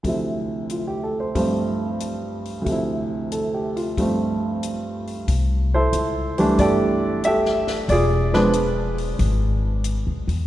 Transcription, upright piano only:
0, 0, Header, 1, 2, 480
1, 0, Start_track
1, 0, Key_signature, 0, "major"
1, 0, Tempo, 653595
1, 33, Time_signature, 4, 2, 24, 8
1, 7682, End_track
2, 0, Start_track
2, 0, Title_t, "Upright piano"
2, 0, Program_c, 0, 0
2, 23, Note_on_c, 0, 38, 33
2, 36, Note_on_c, 0, 48, 28
2, 49, Note_on_c, 0, 53, 32
2, 60, Note_on_c, 0, 64, 36
2, 522, Note_on_c, 0, 65, 33
2, 642, Note_on_c, 0, 67, 38
2, 747, Note_off_c, 0, 65, 0
2, 760, Note_on_c, 0, 69, 40
2, 847, Note_off_c, 0, 67, 0
2, 881, Note_on_c, 0, 72, 38
2, 905, Note_off_c, 0, 69, 0
2, 983, Note_off_c, 0, 53, 0
2, 990, Note_off_c, 0, 38, 0
2, 990, Note_on_c, 0, 43, 43
2, 994, Note_on_c, 0, 53, 38
2, 996, Note_off_c, 0, 48, 0
2, 999, Note_on_c, 0, 57, 41
2, 1003, Note_on_c, 0, 60, 45
2, 1009, Note_off_c, 0, 64, 0
2, 1046, Note_off_c, 0, 72, 0
2, 1920, Note_on_c, 0, 38, 42
2, 1948, Note_on_c, 0, 48, 38
2, 1954, Note_off_c, 0, 43, 0
2, 1956, Note_off_c, 0, 53, 0
2, 1959, Note_off_c, 0, 57, 0
2, 1960, Note_off_c, 0, 60, 0
2, 1974, Note_on_c, 0, 53, 38
2, 1998, Note_on_c, 0, 64, 44
2, 2439, Note_on_c, 0, 69, 35
2, 2601, Note_on_c, 0, 67, 37
2, 2743, Note_off_c, 0, 69, 0
2, 2765, Note_on_c, 0, 65, 42
2, 2850, Note_off_c, 0, 67, 0
2, 2899, Note_off_c, 0, 38, 0
2, 2913, Note_off_c, 0, 48, 0
2, 2916, Note_off_c, 0, 53, 0
2, 2922, Note_on_c, 0, 43, 42
2, 2927, Note_on_c, 0, 53, 38
2, 2931, Note_on_c, 0, 57, 41
2, 2936, Note_on_c, 0, 60, 46
2, 2938, Note_off_c, 0, 64, 0
2, 3012, Note_off_c, 0, 65, 0
2, 3880, Note_off_c, 0, 43, 0
2, 3883, Note_off_c, 0, 53, 0
2, 3885, Note_off_c, 0, 57, 0
2, 3887, Note_off_c, 0, 60, 0
2, 4218, Note_on_c, 0, 72, 68
2, 4223, Note_on_c, 0, 64, 48
2, 4224, Note_on_c, 0, 69, 51
2, 4687, Note_on_c, 0, 52, 55
2, 4692, Note_on_c, 0, 55, 51
2, 4696, Note_on_c, 0, 57, 52
2, 4702, Note_on_c, 0, 62, 62
2, 4815, Note_off_c, 0, 72, 0
2, 4842, Note_off_c, 0, 69, 0
2, 4842, Note_on_c, 0, 74, 75
2, 4853, Note_on_c, 0, 69, 58
2, 4854, Note_on_c, 0, 67, 57
2, 5145, Note_off_c, 0, 64, 0
2, 5288, Note_off_c, 0, 52, 0
2, 5291, Note_off_c, 0, 55, 0
2, 5293, Note_off_c, 0, 57, 0
2, 5295, Note_off_c, 0, 62, 0
2, 5323, Note_off_c, 0, 69, 0
2, 5323, Note_on_c, 0, 76, 80
2, 5325, Note_off_c, 0, 67, 0
2, 5334, Note_off_c, 0, 74, 0
2, 5334, Note_on_c, 0, 69, 57
2, 5336, Note_on_c, 0, 67, 62
2, 5771, Note_off_c, 0, 76, 0
2, 5776, Note_off_c, 0, 69, 0
2, 5777, Note_off_c, 0, 67, 0
2, 5797, Note_on_c, 0, 74, 76
2, 5814, Note_on_c, 0, 68, 63
2, 5817, Note_on_c, 0, 65, 59
2, 6122, Note_on_c, 0, 53, 56
2, 6125, Note_on_c, 0, 56, 53
2, 6125, Note_on_c, 0, 71, 79
2, 6129, Note_on_c, 0, 59, 52
2, 6130, Note_off_c, 0, 68, 0
2, 6132, Note_on_c, 0, 62, 59
2, 6135, Note_off_c, 0, 74, 0
2, 6141, Note_on_c, 0, 68, 46
2, 6261, Note_off_c, 0, 53, 0
2, 6262, Note_off_c, 0, 56, 0
2, 6264, Note_off_c, 0, 59, 0
2, 6266, Note_off_c, 0, 62, 0
2, 6575, Note_off_c, 0, 71, 0
2, 6737, Note_off_c, 0, 65, 0
2, 7063, Note_off_c, 0, 68, 0
2, 7682, End_track
0, 0, End_of_file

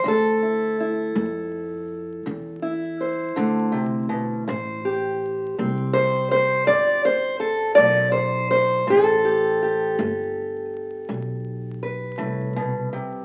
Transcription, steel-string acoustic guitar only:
0, 0, Header, 1, 2, 480
1, 0, Start_track
1, 0, Key_signature, 0, "minor"
1, 0, Tempo, 735294
1, 33, Time_signature, 12, 3, 24, 8
1, 8646, End_track
2, 0, Start_track
2, 0, Title_t, "Steel-string acoustic guitar"
2, 0, Program_c, 0, 25
2, 25, Note_on_c, 0, 50, 72
2, 52, Note_on_c, 0, 69, 80
2, 277, Note_on_c, 0, 64, 40
2, 462, Note_off_c, 0, 50, 0
2, 521, Note_off_c, 0, 64, 0
2, 524, Note_on_c, 0, 64, 43
2, 756, Note_on_c, 0, 57, 63
2, 1188, Note_off_c, 0, 57, 0
2, 1475, Note_on_c, 0, 50, 69
2, 1709, Note_off_c, 0, 64, 0
2, 1712, Note_on_c, 0, 64, 51
2, 1908, Note_off_c, 0, 50, 0
2, 1960, Note_off_c, 0, 69, 0
2, 1963, Note_on_c, 0, 72, 44
2, 2193, Note_on_c, 0, 50, 62
2, 2429, Note_on_c, 0, 48, 64
2, 2435, Note_off_c, 0, 50, 0
2, 2667, Note_off_c, 0, 48, 0
2, 2670, Note_on_c, 0, 47, 64
2, 2914, Note_off_c, 0, 47, 0
2, 2922, Note_on_c, 0, 45, 79
2, 2924, Note_off_c, 0, 72, 0
2, 2926, Note_on_c, 0, 72, 51
2, 3163, Note_off_c, 0, 64, 0
2, 3165, Note_on_c, 0, 67, 45
2, 3352, Note_off_c, 0, 45, 0
2, 3645, Note_on_c, 0, 57, 62
2, 3649, Note_on_c, 0, 60, 48
2, 3871, Note_off_c, 0, 72, 0
2, 3874, Note_on_c, 0, 72, 93
2, 4073, Note_off_c, 0, 57, 0
2, 4114, Note_off_c, 0, 72, 0
2, 4122, Note_on_c, 0, 72, 93
2, 4352, Note_off_c, 0, 72, 0
2, 4355, Note_on_c, 0, 74, 109
2, 4361, Note_on_c, 0, 45, 69
2, 4596, Note_off_c, 0, 74, 0
2, 4602, Note_on_c, 0, 72, 95
2, 4791, Note_off_c, 0, 45, 0
2, 4827, Note_off_c, 0, 72, 0
2, 4829, Note_on_c, 0, 69, 87
2, 5057, Note_off_c, 0, 69, 0
2, 5060, Note_on_c, 0, 74, 103
2, 5076, Note_on_c, 0, 57, 65
2, 5296, Note_off_c, 0, 74, 0
2, 5299, Note_on_c, 0, 72, 87
2, 5508, Note_off_c, 0, 57, 0
2, 5546, Note_off_c, 0, 72, 0
2, 5553, Note_on_c, 0, 72, 89
2, 5771, Note_off_c, 0, 67, 0
2, 5790, Note_on_c, 0, 45, 73
2, 5795, Note_off_c, 0, 72, 0
2, 5811, Note_on_c, 0, 69, 78
2, 6037, Note_on_c, 0, 67, 42
2, 6225, Note_off_c, 0, 45, 0
2, 6276, Note_off_c, 0, 67, 0
2, 6283, Note_on_c, 0, 67, 44
2, 6521, Note_off_c, 0, 60, 0
2, 6525, Note_on_c, 0, 57, 64
2, 6952, Note_off_c, 0, 57, 0
2, 7238, Note_on_c, 0, 45, 73
2, 7668, Note_off_c, 0, 45, 0
2, 7718, Note_off_c, 0, 69, 0
2, 7720, Note_on_c, 0, 71, 44
2, 7949, Note_on_c, 0, 45, 61
2, 8192, Note_off_c, 0, 45, 0
2, 8201, Note_on_c, 0, 47, 62
2, 8437, Note_off_c, 0, 47, 0
2, 8439, Note_on_c, 0, 48, 58
2, 8646, Note_off_c, 0, 48, 0
2, 8646, Note_off_c, 0, 67, 0
2, 8646, Note_off_c, 0, 71, 0
2, 8646, End_track
0, 0, End_of_file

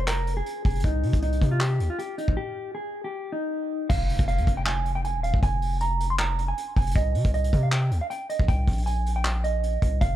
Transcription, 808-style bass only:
0, 0, Header, 1, 2, 480
1, 0, Start_track
1, 0, Key_signature, -4, "minor"
1, 0, Tempo, 382166
1, 1056, Time_signature, 4, 2, 24, 8
1, 12751, End_track
2, 0, Start_track
2, 0, Title_t, "808-style bass"
2, 0, Program_c, 0, 38
2, 0, Note_on_c, 0, 29, 111
2, 526, Note_off_c, 0, 29, 0
2, 817, Note_on_c, 0, 29, 102
2, 1047, Note_off_c, 0, 29, 0
2, 1056, Note_on_c, 0, 36, 105
2, 1297, Note_on_c, 0, 48, 99
2, 1316, Note_off_c, 0, 36, 0
2, 1418, Note_off_c, 0, 48, 0
2, 1424, Note_on_c, 0, 36, 103
2, 1763, Note_off_c, 0, 36, 0
2, 1777, Note_on_c, 0, 48, 110
2, 2257, Note_on_c, 0, 39, 101
2, 2276, Note_off_c, 0, 48, 0
2, 2378, Note_off_c, 0, 39, 0
2, 2865, Note_on_c, 0, 34, 103
2, 2973, Note_off_c, 0, 34, 0
2, 4897, Note_on_c, 0, 29, 110
2, 5249, Note_off_c, 0, 29, 0
2, 5264, Note_on_c, 0, 29, 109
2, 5504, Note_on_c, 0, 41, 104
2, 5523, Note_off_c, 0, 29, 0
2, 5611, Note_off_c, 0, 41, 0
2, 5617, Note_on_c, 0, 29, 107
2, 6464, Note_on_c, 0, 27, 100
2, 6483, Note_off_c, 0, 29, 0
2, 6692, Note_off_c, 0, 27, 0
2, 6704, Note_on_c, 0, 36, 106
2, 6809, Note_off_c, 0, 36, 0
2, 6816, Note_on_c, 0, 29, 113
2, 8206, Note_off_c, 0, 29, 0
2, 8497, Note_on_c, 0, 29, 105
2, 8727, Note_off_c, 0, 29, 0
2, 8736, Note_on_c, 0, 36, 108
2, 8977, Note_on_c, 0, 48, 103
2, 8996, Note_off_c, 0, 36, 0
2, 9098, Note_off_c, 0, 48, 0
2, 9104, Note_on_c, 0, 36, 103
2, 9443, Note_off_c, 0, 36, 0
2, 9458, Note_on_c, 0, 48, 112
2, 9937, Note_on_c, 0, 39, 101
2, 9956, Note_off_c, 0, 48, 0
2, 10058, Note_off_c, 0, 39, 0
2, 10544, Note_on_c, 0, 34, 103
2, 10649, Note_off_c, 0, 34, 0
2, 10657, Note_on_c, 0, 36, 116
2, 10887, Note_off_c, 0, 36, 0
2, 10896, Note_on_c, 0, 34, 101
2, 12286, Note_off_c, 0, 34, 0
2, 12337, Note_on_c, 0, 36, 105
2, 12567, Note_off_c, 0, 36, 0
2, 12577, Note_on_c, 0, 29, 112
2, 12751, Note_off_c, 0, 29, 0
2, 12751, End_track
0, 0, End_of_file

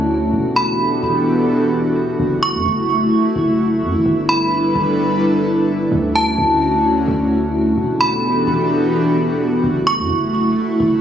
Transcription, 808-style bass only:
0, 0, Header, 1, 2, 480
1, 0, Start_track
1, 0, Tempo, 465116
1, 346, Time_signature, 4, 2, 24, 8
1, 11356, End_track
2, 0, Start_track
2, 0, Title_t, "808-style bass"
2, 0, Program_c, 0, 38
2, 0, Note_on_c, 0, 38, 104
2, 317, Note_off_c, 0, 38, 0
2, 346, Note_on_c, 0, 28, 104
2, 1037, Note_off_c, 0, 28, 0
2, 1065, Note_on_c, 0, 28, 97
2, 2224, Note_off_c, 0, 28, 0
2, 2266, Note_on_c, 0, 30, 108
2, 2626, Note_on_c, 0, 42, 102
2, 2642, Note_off_c, 0, 30, 0
2, 2740, Note_off_c, 0, 42, 0
2, 2746, Note_on_c, 0, 30, 107
2, 3207, Note_off_c, 0, 30, 0
2, 3465, Note_on_c, 0, 30, 112
2, 3946, Note_on_c, 0, 42, 97
2, 3962, Note_off_c, 0, 30, 0
2, 4067, Note_on_c, 0, 30, 101
2, 4082, Note_off_c, 0, 42, 0
2, 4180, Note_off_c, 0, 30, 0
2, 4187, Note_on_c, 0, 31, 111
2, 4878, Note_off_c, 0, 31, 0
2, 4906, Note_on_c, 0, 31, 101
2, 6065, Note_off_c, 0, 31, 0
2, 6106, Note_on_c, 0, 38, 110
2, 6566, Note_off_c, 0, 38, 0
2, 6585, Note_on_c, 0, 38, 104
2, 7277, Note_off_c, 0, 38, 0
2, 7305, Note_on_c, 0, 38, 102
2, 7997, Note_off_c, 0, 38, 0
2, 8025, Note_on_c, 0, 28, 117
2, 8716, Note_off_c, 0, 28, 0
2, 8745, Note_on_c, 0, 28, 98
2, 9904, Note_off_c, 0, 28, 0
2, 9946, Note_on_c, 0, 30, 105
2, 10306, Note_on_c, 0, 42, 108
2, 10321, Note_off_c, 0, 30, 0
2, 10420, Note_off_c, 0, 42, 0
2, 10425, Note_on_c, 0, 30, 111
2, 10886, Note_off_c, 0, 30, 0
2, 11146, Note_on_c, 0, 30, 111
2, 11356, Note_off_c, 0, 30, 0
2, 11356, End_track
0, 0, End_of_file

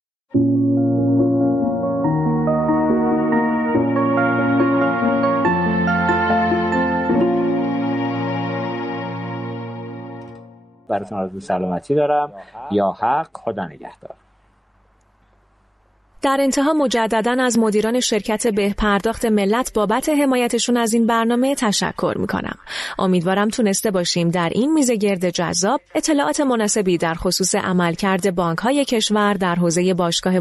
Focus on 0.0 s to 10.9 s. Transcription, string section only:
0, 0, Header, 1, 2, 480
1, 0, Start_track
1, 0, Key_signature, -5, "minor"
1, 0, Tempo, 425532
1, 386, Time_signature, 4, 2, 24, 8
1, 12262, End_track
2, 0, Start_track
2, 0, Title_t, "String section"
2, 0, Program_c, 0, 48
2, 386, Note_on_c, 0, 46, 74
2, 386, Note_on_c, 0, 61, 70
2, 386, Note_on_c, 0, 70, 84
2, 387, Note_on_c, 0, 53, 68
2, 2287, Note_off_c, 0, 46, 0
2, 2287, Note_off_c, 0, 53, 0
2, 2287, Note_off_c, 0, 61, 0
2, 2287, Note_off_c, 0, 70, 0
2, 2306, Note_on_c, 0, 39, 77
2, 2306, Note_on_c, 0, 51, 70
2, 2307, Note_on_c, 0, 66, 72
2, 2307, Note_on_c, 0, 70, 87
2, 4207, Note_off_c, 0, 39, 0
2, 4207, Note_off_c, 0, 51, 0
2, 4207, Note_off_c, 0, 66, 0
2, 4228, Note_on_c, 0, 46, 77
2, 4228, Note_on_c, 0, 53, 72
2, 4228, Note_on_c, 0, 61, 72
2, 6108, Note_off_c, 0, 70, 0
2, 6128, Note_off_c, 0, 46, 0
2, 6128, Note_off_c, 0, 61, 0
2, 6144, Note_on_c, 0, 41, 79
2, 6144, Note_on_c, 0, 60, 75
2, 6145, Note_on_c, 0, 69, 89
2, 8029, Note_off_c, 0, 53, 0
2, 8046, Note_off_c, 0, 41, 0
2, 8046, Note_off_c, 0, 60, 0
2, 8047, Note_off_c, 0, 69, 0
2, 8068, Note_on_c, 0, 46, 78
2, 8068, Note_on_c, 0, 53, 71
2, 8068, Note_on_c, 0, 61, 72
2, 8068, Note_on_c, 0, 70, 83
2, 11544, Note_off_c, 0, 53, 0
2, 11544, Note_off_c, 0, 61, 0
2, 11544, Note_off_c, 0, 70, 0
2, 11545, Note_off_c, 0, 46, 0
2, 12262, End_track
0, 0, End_of_file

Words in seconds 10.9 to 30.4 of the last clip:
براتون آرزو سلامتی دارم. یا حق خدا نگهدار. در انتها مجددا از مدیران شرکت به‌پرداخت ملت بابت حمایتشون از این برنامه تشکر می‌کنم. امیدوارم تونسته باشیم در این میزگرد جذاب اطلاعات مناسبی در خصوص عملکرد بانک های کشور در حوزه باشگاه